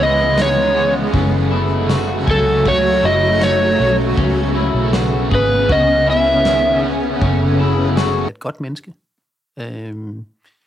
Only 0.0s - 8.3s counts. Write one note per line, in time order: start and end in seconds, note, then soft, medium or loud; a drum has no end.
0.00 1.10 C#2 loud
0.00 4.14 C#3 medium
0.00 1.10 E3 medium
0.00 1.11 G#3 medium
0.00 1.10 B3 medium
0.00 0.37 B3 soft
0.00 0.38 C#4 soft
0.00 0.38 E4 medium
0.00 0.37 G#4 medium
0.00 0.40 D#5 loud
0.36 0.75 E3 medium
0.36 0.76 B3 medium
0.36 0.76 C#4 medium
0.36 0.75 D#4 medium
0.36 snare loud
0.36 ride medium
0.36 tambourine medium
0.41 0.73 G#4 medium
0.41 0.93 C#5 loud
0.75 1.12 C#4 medium
0.75 1.14 C#4 medium
0.75 1.13 G#4 medium
0.80 1.15 B3 soft
1.12 2.24 F#1 loud
1.12 1.51 F#2 loud
1.12 1.52 C#3 loud
1.12 4.15 F#3 medium
1.12 1.52 F#3 loud
1.12 4.15 A3 medium
1.12 1.52 A3 loud
1.12 1.51 C#4 medium
1.12 1.51 C#4 loud
1.12 4.14 F#4 medium
1.12 1.49 A4 loud
1.12 kick loud
1.12 ride medium
1.50 1.89 A3 medium
1.50 1.90 C#4 medium
1.50 1.89 E4 medium
1.50 1.89 A4 medium
1.55 1.87 F#3 soft
1.88 2.27 F#3 medium
1.88 2.28 A3 medium
1.88 2.27 C#4 medium
1.88 2.26 F#4 medium
1.88 snare loud
1.88 ride medium
1.88 tambourine medium
1.94 2.25 A4 medium
2.26 3.00 C#2 medium
2.26 2.66 A3 soft
2.26 2.66 C#4 medium
2.26 2.65 A4 medium
2.26 2.65 G#5 medium
2.26 kick loud
2.31 2.65 F#3 soft
2.31 2.68 A4 medium
2.65 3.03 F#2 medium
2.65 3.04 C#3 medium
2.65 3.04 F#3 medium
2.65 3.04 A3 medium
2.65 3.04 C#4 medium
2.65 3.03 F#4 medium
2.65 3.02 A4 loud
2.65 3.06 C#5 loud
2.65 kick medium
2.65 ride medium
3.03 3.75 F#1 medium
3.03 3.41 A3 soft
3.03 3.42 C#4 soft
3.03 3.41 E4 medium
3.03 3.41 A4 soft
3.03 3.44 D#5 loud
3.08 3.39 F#3 soft
3.40 3.79 F#3 medium
3.40 3.80 A3 medium
3.40 3.79 C#4 medium
3.40 3.79 D#4 medium
3.40 3.96 C#5 medium
3.40 snare loud
3.40 ride medium
3.40 tambourine medium
3.45 3.77 A4 medium
3.78 4.16 B1 medium
3.78 4.17 A3 soft
3.78 4.16 C#4 medium
3.78 4.17 C#4 medium
3.78 4.17 A4 medium
3.83 4.17 F#3 soft
4.16 4.72 C#2 loud
4.16 4.55 C#3 loud
4.16 8.29 C#3 medium
4.16 4.55 E3 medium
4.16 7.18 B3 medium
4.16 4.56 B3 medium
4.16 4.55 C#4 medium
4.16 7.18 C#4 medium
4.16 4.56 C#4 medium
4.16 4.53 G#4 loud
4.16 kick loud
4.16 ride medium
4.54 4.94 C#4 soft
4.54 4.93 E4 medium
4.54 4.93 G#4 medium
4.59 4.93 B3 soft
4.74 5.29 B1 medium
4.92 5.31 E3 medium
4.92 5.32 B3 medium
4.92 5.32 C#4 medium
4.92 5.31 F#4 medium
4.92 snare loud
4.92 ride medium
4.92 tambourine medium
4.97 5.29 G#4 medium
5.30 5.68 G#1 medium
5.30 5.70 C#4 medium
5.30 5.69 G#4 medium
5.30 kick loud
5.35 5.69 B3 soft
5.35 5.72 B4 medium
5.68 7.17 C#2 loud
5.68 6.07 C#3 medium
5.68 6.07 E3 medium
5.68 6.08 B3 medium
5.68 6.08 C#4 medium
5.68 6.07 F#4 medium
5.68 6.05 G#4 medium
5.68 6.10 D#5 loud
5.68 kick loud
5.68 ride medium
5.89 7.29 G#4 medium
6.06 6.46 C#4 medium
6.06 6.45 E4 medium
6.06 6.45 G#4 medium
6.06 6.81 E5 loud
6.12 6.45 B3 soft
6.44 6.83 D#3 medium
6.44 6.83 E3 medium
6.44 6.84 B3 medium
6.44 6.84 C#4 medium
6.44 snare loud
6.44 ride medium
6.44 tambourine medium
6.49 6.81 G#4 medium
6.83 7.21 C#4 medium
6.83 7.22 C#4 soft
6.83 7.21 G#4 medium
6.88 7.22 B3 soft
7.21 8.29 F#1 loud
7.21 7.59 F#2 medium
7.21 7.59 C#3 loud
7.21 8.29 F#3 medium
7.21 7.60 F#3 loud
7.21 8.29 A3 medium
7.21 7.60 A3 loud
7.21 7.60 C#4 medium
7.21 7.59 C#4 loud
7.21 8.29 F#4 medium
7.21 7.57 A4 loud
7.21 kick medium
7.21 ride soft
7.32 8.29 A4 medium
7.37 8.29 C#5 medium
7.58 7.96 A3 medium
7.58 7.98 C#4 medium
7.58 7.97 E4 medium
7.58 7.97 A4 medium
7.63 7.94 F#3 soft
7.95 8.29 F#3 medium
7.95 8.29 A3 medium
7.95 8.29 C#4 medium
7.95 8.29 F#4 medium
7.95 snare loud
7.95 ride medium
7.95 tambourine medium
8.00 8.29 A4 medium